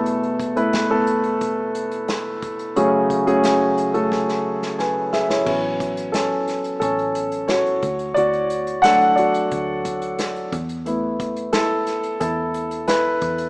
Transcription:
<<
  \new Staff \with { instrumentName = "Grand piano" } { \time 4/4 \key a \major \tempo 4 = 89 << { r1 | r2. <b' gis''>8 <gis' e''>16 <e' cis''>16~ | <e' cis''>16 r8. <cis' a'>4 <cis' a'>4 <fis' cis''>4 | <fis' d''>4 <a' fis''>8 <fis' d''>2 r8 |
r4 <e' a'>4 <e' a'>4 <e' b'>4 | } \\ { <a b e' a'>8 r16 <a b e' b'>8 <a b e' a'>4.~ <a b e' a'>16 r4 | <a cis' fis' gis'>8. <a cis' fis' gis'>4 <a cis' fis' a'>4.~ <a cis' fis' a'>16 r8 | r1 | r1 |
r1 | } >> }
  \new Staff \with { instrumentName = "Grand piano" } { \time 4/4 \key a \major <e, b,>2.~ <e, b,>8 r8 | <fis, cis>1 | <fis b cis'>4. r2 r8 | r4 <fis a d'>8 r2 r8 |
<a b e'>4. r2 r8 | }
  \new Staff \with { instrumentName = "Fingered electric bass" } { \clef bass \time 4/4 \key a \major r1 | r1 | a,,2 a,,4. d,8 | d,2 d,4. e,8~ |
e,2 e,4. e,8 | }
  \new DrumStaff \with { instrumentName = "Drums" } \drummode { \time 4/4 hh16 hh16 <hh bd>16 hh16 <hh sn>8 hh16 hh16 <hh bd>8 hh16 hh16 <hh sn>8 <hh bd>16 hh16 | hh8 <hh bd>16 hh16 <hh sn>8 hh16 hh16 <bd sn>16 sn8 sn16 sn8 sn16 sn16 | <cymc bd>8 <hh bd>16 hh16 <hh sn>8 <hh sn>16 hh16 <hh bd>16 hh16 hh16 hh16 <hh sn>16 hh16 <hh bd>16 hh16 | hh16 hh16 hh16 hh16 <hh sn>16 hh16 hh16 hh16 <hh bd>8 <hh bd>16 hh16 <hh sn>16 hh16 <hh bd>16 hh16 |
hh8 <hh bd>16 hh16 <hh sn>8 <hh sn>16 hh16 <hh bd>8 hh16 hh16 <hh sn>8 <hh bd>16 hh16 | }
>>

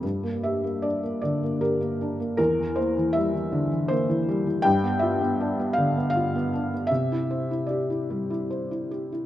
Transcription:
<<
  \new Staff \with { instrumentName = "Felt piano" } { \time 3/4 \key g \dorian \tempo 4 = 78 r8 e''8 d''8 d''8 bes'4 | bes'8 c''8 e''4 c''4 | g''8 e''4 f''8 f''4 | e''4 d''4. r8 | }
  \new Staff \with { instrumentName = "Felt piano" } { \time 3/4 \key g \dorian g,16 bes16 g'16 bes16 d'16 bes16 d16 bes16 g'16 bes16 d'16 bes16 | e,16 e16 bes16 e16 g16 e16 d16 e16 bes16 e16 g16 e16 | g,16 b16 f'16 b16 d'16 b16 d16 b16 f'16 b16 d'16 b16 | c16 e'16 c''16 e'16 g'16 e'16 g16 e'16 c''16 e'16 g'16 e'16 | }
>>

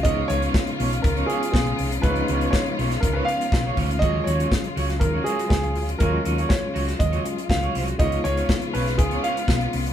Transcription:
<<
  \new Staff \with { instrumentName = "Grand piano" } { \time 4/4 \key des \mixolydian \tempo 4 = 121 ees''8 des''4. bes'8 aes'8 aes'8. r16 | ces''4 des''4 bes'16 ces''16 f''4. | ees''8 des''4. bes'8 aes'8 aes'8. r16 | bes'4 des''4 ees''4 f''8. r16 |
ees''8 des''4 ces''8 aes'8 f''4 r8 | }
  \new Staff \with { instrumentName = "Clean electric guitar" } { \time 4/4 \key des \mixolydian <f' ces'' des''>16 r16 <f' ces'' des''>16 <f' ces'' des''>16 r8 <f' ces'' des''>16 r8 <f' ces'' des''>16 <f' ces'' des''>16 r4 r16 | <f' ces'' des''>16 r16 <f' ces'' des''>16 <f' ces'' des''>16 r8 <f' ces'' des''>16 r8 <f' ces'' des''>16 r8. <f' ces'' des''>16 <f' ces'' des''>16 r16 | <ges' aes' des''>16 r16 <ges' aes' des''>16 <ges' aes' des''>16 r8 <ges' aes' des''>16 r8 <ges' aes' des''>16 <ges' aes' des''>16 r4 r16 | <ges' aes' des''>16 r16 <ges' aes' des''>16 <ges' aes' des''>16 r8 <ges' aes' des''>16 r8 <ges' aes' des''>16 r8. <ges' aes' des''>16 <ges' aes' des''>8 |
<f' ces'' des''>16 r16 <f' ces'' des''>16 <f' ces'' des''>16 r8 <f' ces'' des''>16 r8 <f' ces'' des''>16 <f' ces'' des''>16 r4 r16 | }
  \new Staff \with { instrumentName = "Tine electric piano" } { \time 4/4 \key des \mixolydian <f aes ces' ees'>1 | <f aes ces' d' ees'>1 | <ges aes des' f'>1 | <ges aes des' f'>2~ <ges aes des' f'>8 <ges aes des' f'>4. |
<aes ces' ees' f'>1 | }
  \new Staff \with { instrumentName = "String section" } { \time 4/4 \key des \mixolydian << { <des f'>1~ | <des f'>1~ | <des f'>1~ | <des f'>1 |
f'1 | } \\ { ces'1~ | ces'1 | <ges aes>1~ | <ges aes>1 |
<des ces'>1 | } >> }
  \new Staff \with { instrumentName = "Fingered electric bass" } { \clef bass \time 4/4 \key des \mixolydian des,8 des,8 r8 ces,8 des,8 r8 ces,8 c,8 | des,8 des,8 r8 ces,8 des,8 r8 ces,8 d,8 | ees,8 ees,8 r8 des,8 ees,8 r8 des,8 d,8 | ees,8 ees,8 r8 des,8 ees,8 r8 des,8 c,8 |
des,8 des,8 r8 ces,8 des,8 r8 ces,8 c,8 | }
  \new DrumStaff \with { instrumentName = "Drums" } \drummode { \time 4/4 <hh bd>8 hh16 hh16 <bd sn>16 hh16 hho16 hh16 <hh bd>16 hh16 hh16 hh16 <bd sn>16 hh16 hho16 hh16 | <hh bd>16 hh16 hh16 hh16 <bd sn>16 hh16 hho16 <hh sn>16 <hh bd>8 hh16 hh16 <bd sn>8 <hho bd>16 hh16 | <hh bd>8 hh16 hh16 <bd sn>16 hh16 hho16 <hh sn>16 <hh bd>8 hh16 hh16 <bd sn>16 hh16 hho16 hh16 | <hh bd>8 hh16 hh16 <bd sn>8 hho16 <hh sn>16 <hh bd>16 hh16 hh16 hh16 <bd sn>16 hh16 hho16 hh16 |
<hh bd>16 hh16 hh16 hh16 <bd sn>16 hh16 hho16 <hh sn>16 <hh bd>16 hh16 hh16 hh16 <bd sn>16 hh16 hho16 hh16 | }
>>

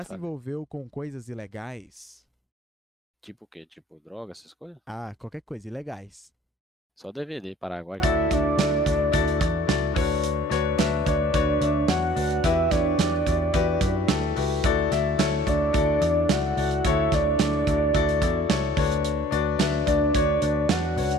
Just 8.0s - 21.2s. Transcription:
<<
  \new Staff \with { instrumentName = "Soft synth lead" } { \time 4/4 \key d \major \tempo 4 = 109 e''8 d''2. r8 | r4. d''4. fis''4 | e''8 d''2. r8 | r4. d''4. fis''4 |
e''8 d''2. r8 | r4. d''4. fis''4 | }
  \new Staff \with { instrumentName = "Grand piano" } { \time 4/4 \key d \major <e' fis' a' d''>8 <e' fis' a' e''>8 <e' fis' a' d''>8 <e' fis' a' d''>8 <e' fis' a' d''>8 <e' fis' a' d''>8 <e' fis' a' d''>8 <d' fis' b' cis''>8~ | <d' fis' b' cis''>8 <d' fis' b' cis''>8 <d' fis' b' e''>8 <d' fis' b' cis''>8 <d' fis' b' cis''>8 <d' fis' b' e''>8 <d' fis' b' cis''>8 <d' fis' b' d''>8 | <e' fis' g' b'>8 <e' fis' g' cis''>8 <e' fis' g' d''>8 <e' fis' g' d''>8 <e' fis' g' b'>8 <e' fis' g' b'>8 <e' fis' g' a'>8 <e' fis' g' b'>8 | <e' fis' a' d''>8 <e' fis' a' e''>8 <e' fis' a' cis''>8 <e' fis' a' d''>8 <e' fis' a' d''>8 <e' fis' a' d''>8 <e' fis' a' d''>8 <e' fis' a' d''>8 |
<e' fis' a' cis''>8 <e' fis' a' d''>8 <e' fis' a' d''>8 <e' fis' a' d''>8 <e' fis' a' d''>8 <e' fis' a' d''>8 <e' fis' a' cis''>8 <d' fis' b' cis''>8~ | <d' fis' b' cis''>8 <d' fis' b' d''>8 <d' fis' b' e''>8 <d' fis' b' d''>8 <d' fis' b' cis''>8 <d' fis' b' d''>8 <d' fis' b' d''>8 <d' fis' b' cis''>8 | }
  \new Staff \with { instrumentName = "Grand piano" } { \clef bass \time 4/4 \key d \major d4. r2 d8~ | d4 r2. | e4. r2 r8 | d4. r2 r8 |
d4. r2 d8~ | d4 r2. | }
  \new Staff \with { instrumentName = "Picked electric bass" } { \clef bass \time 4/4 \key d \major d,8 d,8 d,8 d,8 d,8 e,8 cis,8 d,8~ | d,8 d,8 d,8 d,8 d,8 d,8 e,8 d,8 | e,8 e,8 e,8 e,8 e,8 fis,8 d,8 cis,8 | d,8 d,8 d,8 d,8 d,8 e,8 cis,8 cis,8 |
d,8 d,8 d,8 d,8 d,8 e,8 cis,8 d,8~ | d,8 d,8 d,8 d,8 d,8 d,8 e,8 cis,8 | }
  \new DrumStaff \with { instrumentName = "Drums" } \drummode { \time 4/4 <hh bd>8 <hh bd>8 <hh sn>8 <hh bd>8 <hh bd>16 hh16 <hh bd>8 <hh sn>8 <hho bd>8 | hh8 <hh sn>8 <hh sn>8 <hh bd>8 <hh bd>8 hh8 <hh sn>8 hho16 hh16 | <hh bd>8 <hh bd sn>8 <hh sn>8 <hh bd>8 <hh bd>8 <hh bd>8 <hh sn>8 hho8 | <hh bd>8 <hh sn>8 <hh sn>8 <hh bd>8 <hh bd>8 hh8 <hh sn>8 hho16 hh16 |
<hh bd>8 <hh bd sn>8 <hh sn>8 <hh bd>8 <hh bd>16 hh16 <hh bd>8 <hh sn>8 <hho bd>16 hh16 | hh8 hh8 <hh sn>8 <hh bd>8 <hh bd>8 hh8 <hh sn>8 hho16 hh16 | }
>>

